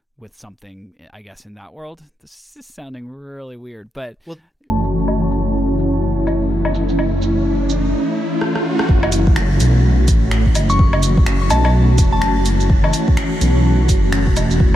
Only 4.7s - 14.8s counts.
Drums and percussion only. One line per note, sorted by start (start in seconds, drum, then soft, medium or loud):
4.84 shaker medium
4.99 shaker soft
5.08 low woodblock soft
5.32 shaker medium
5.79 shaker medium
6.27 low woodblock soft
6.27 shaker medium
6.65 low woodblock medium
6.75 shaker medium
6.89 shaker soft
6.99 low woodblock soft
7.22 shaker medium
7.70 shaker soft
8.41 cross-stick medium
8.55 cross-stick medium
8.79 cross-stick medium
8.89 kick loud
9.03 low woodblock medium
9.12 open hi-hat medium
9.12 shaker medium
9.27 kick loud
9.36 finger snap loud
9.60 open hi-hat medium
9.60 shaker medium
10.08 kick loud
10.08 open hi-hat medium
10.08 shaker medium
10.31 finger snap loud
10.46 kick medium
10.55 open hi-hat medium
10.55 low woodblock soft
10.55 shaker medium
10.70 shaker soft
10.79 kick loud
10.93 low woodblock medium
11.03 open hi-hat medium
11.03 shaker medium
11.17 kick loud
11.26 finger snap loud
11.50 open hi-hat medium
11.50 low woodblock medium
11.50 shaker medium
11.65 low woodblock medium
11.98 kick loud
11.98 open hi-hat medium
11.98 shaker medium
12.22 finger snap loud
12.46 open hi-hat medium
12.46 shaker medium
12.60 shaker soft
12.70 kick loud
12.84 low woodblock medium
12.93 open hi-hat medium
12.93 shaker medium
13.08 kick loud
13.17 finger snap loud
13.41 open hi-hat medium
13.41 shaker medium
13.89 kick loud
13.89 open hi-hat medium
13.89 shaker medium
14.12 finger snap loud
14.27 kick medium
14.37 open hi-hat medium
14.37 low woodblock soft
14.37 shaker medium
14.51 shaker soft
14.60 kick loud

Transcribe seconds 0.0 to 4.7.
with something i guess in that world. This is sounding really weird but well,